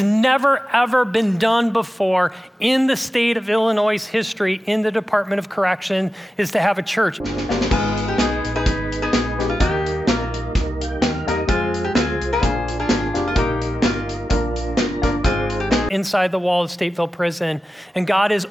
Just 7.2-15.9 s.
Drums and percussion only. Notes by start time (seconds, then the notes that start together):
7.25 snare
7.37 snare
7.50 snare
7.61 snare
7.71 kick, crash
7.98 closed hi-hat
8.18 snare, closed hi-hat
8.45 closed hi-hat
8.66 kick, snare, closed hi-hat
8.92 closed hi-hat
9.13 snare, closed hi-hat
9.40 snare, closed hi-hat
9.60 kick, closed hi-hat
9.86 closed hi-hat
10.07 snare, closed hi-hat
10.34 closed hi-hat
10.55 kick, snare, closed hi-hat
10.81 closed hi-hat
11.02 snare, closed hi-hat
11.28 snare, closed hi-hat
11.49 kick, closed hi-hat
11.74 closed hi-hat
11.95 snare, closed hi-hat
12.22 closed hi-hat
12.42 kick, snare, closed hi-hat
12.68 closed hi-hat
12.89 snare, closed hi-hat
13.15 snare, closed hi-hat
13.36 kick, closed hi-hat
13.62 closed hi-hat
13.82 snare, closed hi-hat
14.09 closed hi-hat
14.30 kick, closed hi-hat
14.56 closed hi-hat
14.77 snare, closed hi-hat
15.03 kick, snare, closed hi-hat
15.24 kick, closed hi-hat
15.50 closed hi-hat
15.72 snare, closed hi-hat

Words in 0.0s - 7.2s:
never, ever been done before in the state of Illinois' history in the Department of Correction is to have a church